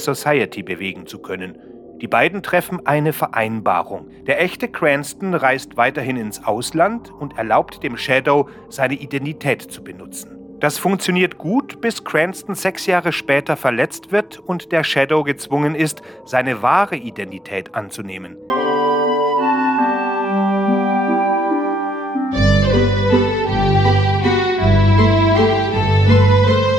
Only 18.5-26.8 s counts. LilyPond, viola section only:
\new Staff \with { instrumentName = "Viola section" } { \time 3/4 \key g \major \tempo 4 = 155 r2. | r2. | r2. | r4 <b g'>4 <b g'>4 |
r4 <b g'>4 <b g'>4 | r4 <a a'>4 <a a'>4 | r4 <a a'>4 <a a'>4 | }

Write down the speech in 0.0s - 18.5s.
Society bewegen zu können. Die beiden treffen eine Vereinbarung. Der echte Cranston reist weiterhin ins Ausland und erlaubt dem Shadow, seine Identität zu benutzen. Das funktioniert gut, bis Cranston sechs Jahre später verletzt wird und der Shadow gezwungen ist, seine wahre Identität anzunehmen.